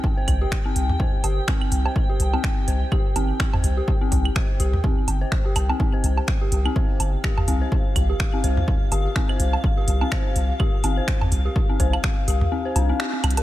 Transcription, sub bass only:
0.28 C2
0.76 C2
1.24 G1
1.72 C2
2.20 C2
2.68 C2
3.16 G1
3.64 C2
4.12 C2
4.60 C2
5.08 G1
5.56 C2
6.04 C2
6.52 C2
7.00 G1
7.48 C2
7.96 C2
8.44 C2
8.92 G1
9.40 C2
9.88 C2
10.36 C2
10.84 G1
11.32 C2
11.80 C2
12.28 C2
12.76 C2
13.24 C2

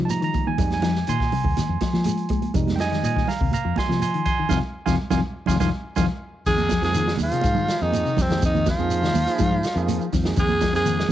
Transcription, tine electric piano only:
Already playing: G3 G#3 D#4
0.05 A5
0.11 A#5
0.24 A#5
0.47 G#5
0.59 G3 G#3 D#4
0.74 G#5
1.09 G#5 C6
2.54 G3 G#3 D#4
2.76 G5
2.80 D#5 G#5
3.04 D#5 G#5
3.28 F5 A#5
3.53 F5 A#5
3.78 G#5 C6
4.02 G#5 C6
4.25 G#5 C6
4.49 F5 G#5 C6
4.86 F5 G#5 C6
5.10 F5 G#5 C6
5.47 F5 G#5 C6
5.60 F5 G#5 C6
5.96 F5 G#5 C6
6.82 F3 A#3 D#4 G#4
7.31 F3 A#3 D#4 G#4
7.81 F3 A#3 D#4 G#4
8.29 F3 A#3 D#4 G#4
8.78 F3 A#3 D#4 G#4
9.27 F3 A#3 D#4 G#4
9.75 F3 A#3 D#4 G#4
10.24 F3 A#3 D#4 G#4
10.73 F3 A#3 D#4 G#4

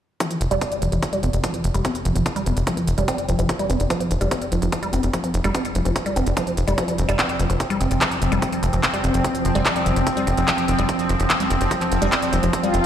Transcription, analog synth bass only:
0.41 F1
0.51 F1
0.82 F1
0.92 F1
1.23 F1
1.33 F1
1.64 F1
1.74 F1
2.05 F1
2.16 F1
2.46 F1
2.57 F1
2.87 F1
2.98 F1
3.29 F1
3.39 F1
3.70 F1
3.80 F1
4.11 F1
4.21 F1
4.52 F1
4.62 F1
4.93 F1
5.03 F1
5.34 F1
5.44 F1
5.75 F1
5.85 F1
6.16 F1
6.27 F1
6.57 F1
6.68 F1
6.98 F1
7.09 F1
7.40 F1
7.50 F1
7.81 F1
7.91 F1
8.22 F1
8.32 F1
8.63 F1
8.73 F1
9.04 F1
9.14 F1
9.45 F1
9.55 F1
9.86 F1
9.96 F1
10.27 F1
10.37 F1
10.68 F1
10.79 F1
11.09 F1
11.20 F1
11.50 F1
11.61 F1
11.92 F1
12.02 F1
12.33 F1
12.43 F1
12.74 F1

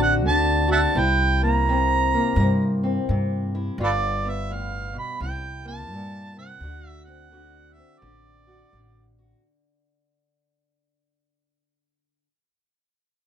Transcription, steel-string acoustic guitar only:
Already playing: D3 C4 F#4
0.26 D3
0.68 F#4
0.96 C3 E4
1.42 A#3
1.69 C3 C4
2.14 A#3
2.40 C3
2.83 C4
3.11 C3
3.55 E4
3.79 G2 F4
4.25 B3
4.50 A2
4.93 B2
5.22 C3 E4
5.65 A#3
5.93 A#2
6.36 C3
6.63 D3 F#4
7.07 C4
7.32 D3 F#4
7.76 C4
8.01 D3
8.47 F#4
8.74 D3
9.18 F#4

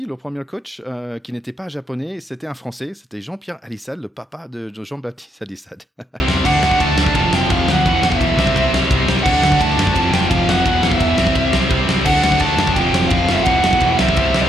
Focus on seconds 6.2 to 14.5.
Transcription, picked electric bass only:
6.27 E2
6.45 D2
6.63 D2
6.80 D2
6.97 D2
7.14 F1
7.33 F1
7.50 F1
7.67 D2
7.86 E1
8.02 E1
8.21 B1
8.37 C2
8.55 C2
8.73 C2
8.91 C2
9.08 C2
9.26 D2
9.42 D2
9.60 D2
9.77 F#2
9.96 F1
10.12 F1
10.31 F1
10.46 F1
10.66 E1
10.82 E1
11.00 E1
11.18 C2
11.35 C2
11.53 C2
11.70 C2
11.89 C2
12.05 D2
12.23 D2
12.40 D2
12.58 F#2
12.76 F1
12.93 F1
13.11 F1
13.30 F1
13.46 E1
13.64 E1
13.81 E1
14.00 C2
14.17 C2
14.34 C2

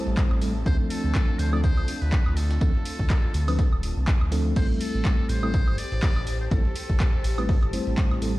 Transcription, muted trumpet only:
Already playing: A4
0.66 C5
0.90 A4
1.39 C5
1.53 D5
1.64 C5
2.02 B4
2.37 A4
4.56 C5
4.81 A4
5.29 C5
5.78 D5
6.41 C5
6.52 A4

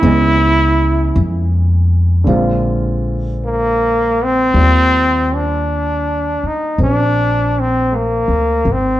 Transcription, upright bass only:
0.03 C#2
1.16 F2
2.27 A#1
4.54 D#2
6.43 muted upright bass stroke
6.78 A#1
8.28 D2
8.65 G#1

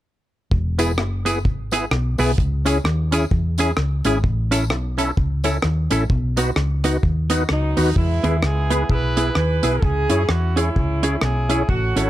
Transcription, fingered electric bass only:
0.52 E1
0.98 F#1
1.45 G#1
1.91 B1
2.19 B1
2.38 C#2
2.84 D#2
3.31 E2
3.77 C#2
4.05 G#1
4.24 A1
4.70 B1
5.17 C#2
5.64 D#2
5.91 A1
6.10 B1
6.56 C#2
7.03 D#2
7.50 C#2
7.78 D#2
7.96 E2
8.24 D#2
8.43 C#2
8.90 B1
9.36 D#2
9.64 B1
9.82 C#2
10.10 F#2
10.29 E2
10.76 C#2
11.22 B1
11.69 A1
11.96 G#1

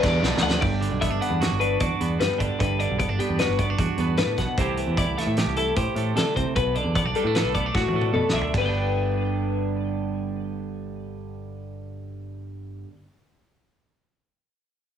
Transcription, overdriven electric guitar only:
Already playing: B2 G3 B3 D4
0.23 B2 G3 B3 D4
0.43 G3 B3 D4

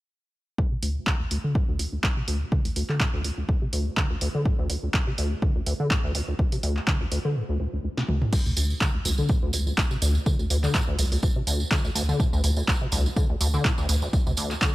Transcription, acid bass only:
0.58 D2
0.72 C3
0.82 D2
0.96 D#2
1.07 D3
1.20 D2
1.31 D2
1.44 D3
1.55 A2
1.68 D2
1.79 D2
1.92 D2
2.03 D2
2.17 C3
2.28 D2
2.41 D#2
2.52 D3
2.65 D2
2.76 D2
2.89 D3
3.00 A2
3.14 D2
3.25 D2
3.38 D2
3.49 D2
3.62 C3
3.73 D2
3.86 D#2
3.97 D3
4.10 D2
4.21 D2
4.35 D3
4.46 A2
4.59 D2
4.70 D2
4.83 D2
4.94 D2
5.07 C3
5.18 D2
5.31 D#2
5.42 D3
5.56 D2
5.66 D2
5.80 D3
5.91 A2
6.04 D2
6.15 D2
6.28 D2
6.39 D2
6.52 C3
6.63 D2
6.76 D#2
6.87 D3
7.01 D2
7.12 D2
7.25 D3
7.36 A2
7.49 D2
7.60 D2
7.73 D2
7.84 D2
7.97 C3
8.08 D2
8.22 D#2
8.33 D2
8.46 C3
8.57 D2
8.70 D#2
8.81 D3
8.94 D2
9.05 D2
9.18 D3
9.29 A2
9.43 D2
9.54 D2
9.67 D2
9.78 D2
9.91 C3
10.02 D2
10.15 D#2
10.26 D3
10.39 D2
10.50 D2
10.63 D3
10.74 A2
10.88 D2
10.99 D2
11.12 D2
11.23 D2
11.36 C3
11.47 D2
11.60 D#2
11.71 D3
11.84 D2
11.95 D2
12.09 D3
12.20 A2
12.33 D2
12.44 D2
12.57 D2
12.68 D2
12.81 C3
12.92 D2
13.05 D#2
13.16 D3
13.30 D2
13.41 D2
13.54 D3
13.65 A2
13.78 D2
13.89 D2
14.02 D2
14.13 D2
14.27 C3
14.37 D2
14.51 D#2
14.62 D3

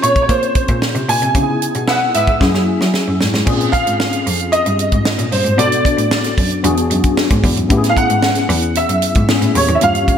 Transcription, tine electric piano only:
Already playing: C4 C#4 F4 G#4
1.34 B3 D#4 E4 G4
1.42 G#4
2.40 A#3 C#4 E4 G#4
3.45 C4 C#4 F4 G#4
5.57 B3 D4 F#4 A4
6.63 B3 D4 F#4 G#4
7.69 B3 C#4 E4 G4
7.77 G#4
9.29 B3 C#4 E4 G#4
9.81 A#3 C#4 F4 G4

